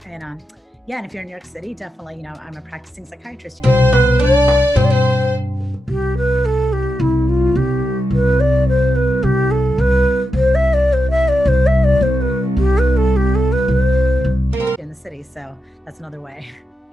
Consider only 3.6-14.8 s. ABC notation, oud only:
X:1
M:4/4
L:1/16
Q:1/4=108
K:none
V:1 name="Oud"
C2 B,2 D4 C C3 z4 | z16 | z16 | z16 |
z12 z2 _B,/2 C/2 B, |]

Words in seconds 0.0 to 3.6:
And um, yeah, and if you're in New York City, definitely, you know, I'm a practicing psychiatrist